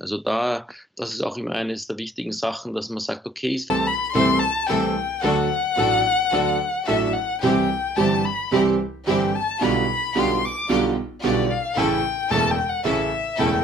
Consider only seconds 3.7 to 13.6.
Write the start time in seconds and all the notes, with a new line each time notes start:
Already playing: C2 C3 E3 A3 C4 E4 A4 A5
3.87 B5
4.12 C2 C3 E3 A3 C4 E4 A4 C6
4.39 A5
4.67 C2 C3 E3 A3 C4 E4 A4 G5
5.21 D2 D3 F#3 A3 D4 F#4 A4 F#5
5.76 A1 A2 F#3 A3 D4 F#4 A4
6.31 D2 D3 F#3 A3 D4 F#4 A4
6.86 A1 A2 F#3 A3 D4 F#4 A4 E5
7.13 F#5
7.42 C2 C3 E3 G3 C4 E4 G4 G5
7.97 G1 G2 E3 G3 C4 E4 G4 A5
8.25 B5
8.51 C2 C3 E3 G3 C4 E4 G4
9.06 G1 G2 E3 G3 C4 E4 G4 G5
9.35 A5
9.61 B1 B2 D3 G3 B3 F4 G4 B5
10.15 B1 B2 D3 G3 B3 F4 G4 C6
10.45 D6
10.69 B1 B2 D3 G3 B3 F4 G4
11.23 B1 B2 D3 G3 B3 F4 G4 D5
11.51 F5
11.76 A1 A2 C#3 E3 A3 C#4 E4 A4 G5
12.31 E1 E2 C#3 E3 A3 C#4 E4 A4 A5
12.51 G5
12.69 F#5
12.85 A1 A2 C#3 E3 A3 C#4 E4 A4 E5
13.38 E1 E2 C#3 E3 A3 C#4 E4 A4 G5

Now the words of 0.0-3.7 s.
Also da, das ist auch immer eines der wichtigen Sachen, dass man sagt, okay, ist